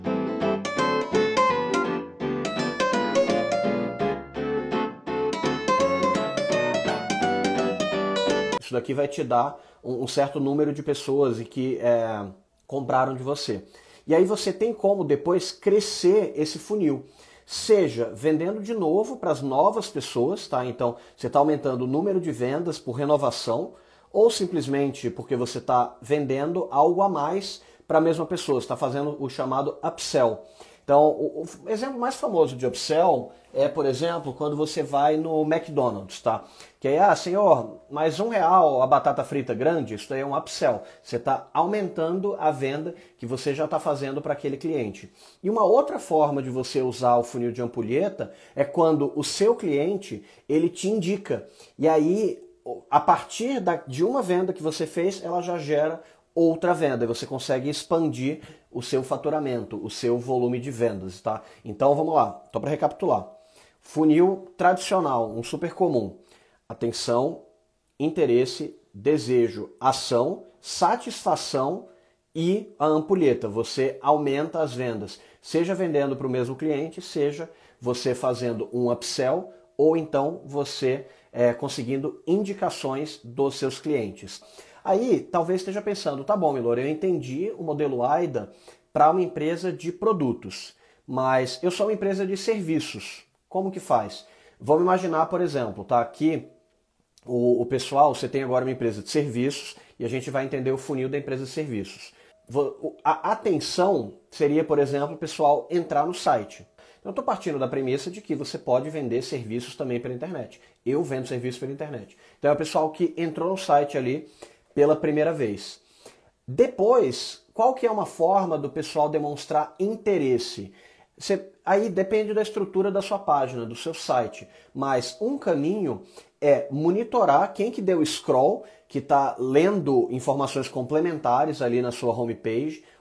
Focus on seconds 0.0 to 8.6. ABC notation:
X:1
M:4/4
L:1/16
Q:"Swing" 1/4=168
K:Dmix
V:1 name="Steel-string acoustic guitar"
z6 d2 c2 E2 A2 c2 | B2 =F2 z6 e2 d2 c2 | B2 ^c2 d2 ^e8- e2 | z8 z2 E2 A2 c2 |
^c2 =c2 e2 d2 ^d2 e2 f2 g2 | f2 g2 e2 _e2 d2 B2 A2 B2 |]
V:2 name="Steel-string acoustic guitar"
[E,G,CEA]2 [CEA]2 [E,G,CEA] z3 [D,A,CFA]2 z2 [D,A,CFA] z3 | [D,=F,B,DG]2 [B,DG]2 [D,F,B,DG] z3 [D,F,B,DG]2 z2 [D,F,B,DG] z3 | [D,^G,B,^E^G]2 [B,EG]2 [D,G,B,EG] z3 [D,G,B,EG]2 z2 [D,G,B,EG] z3 | [D,A,CFA]2 [CFA]2 [D,A,CFA] z3 [D,A,CFA]2 z2 [D,A,CFA] z3 |
[^C,E,A,^CF]2 [A,CF]2 [C,E,A,CF] z3 [B,,F,A,^DF]2 z2 [B,,F,A,DF] z3 | [E,B,DG]2 [B,DG]2 [E,B,DG] z3 [E,B,DG]2 z2 [E,B,DG] z3 |]
V:3 name="Steel-string acoustic guitar"
[E,G,CEA]2 z2 [E,G,CEA] z3 [D,A,CFA]2 z2 [D,A,CFA] z3 | [D,=F,B,DG]2 z2 [D,F,B,DG] z3 [D,F,B,DG]2 z2 [D,F,B,DG] z3 | [D,^G,B,^E^G]2 z2 [D,G,B,EG] z3 [D,G,B,EG]2 z2 [D,G,B,EG] z3 | [D,A,CFA]2 z2 [D,A,CFA] z3 [D,A,CFA]2 z2 [D,A,CFA] z3 |
[F,^CEA]2 z2 [F,CEA] z3 [B,,^D,F,B,^DA]2 z2 [B,,D,F,B,DA] z3 | [E,G,DEB]2 z2 [E,G,DEB] z3 [E,G,DEB]2 z2 [E,G,DEB] z3 |]
V:4 name="Upright bass" clef=bass
A,,4 G,,4 F,,2 z2 A,,4 | G,,2 z2 =F,,4 D,,4 G,,,4 | ^G,,,4 _B,,,4 =B,,,4 ^C,,4 | D,,4 C,,2 z2 E,,4 D,,4 |
F,,4 ^C,4 B,,4 A,,4 | G,,4 F,,4 E,,4 D,,4 |]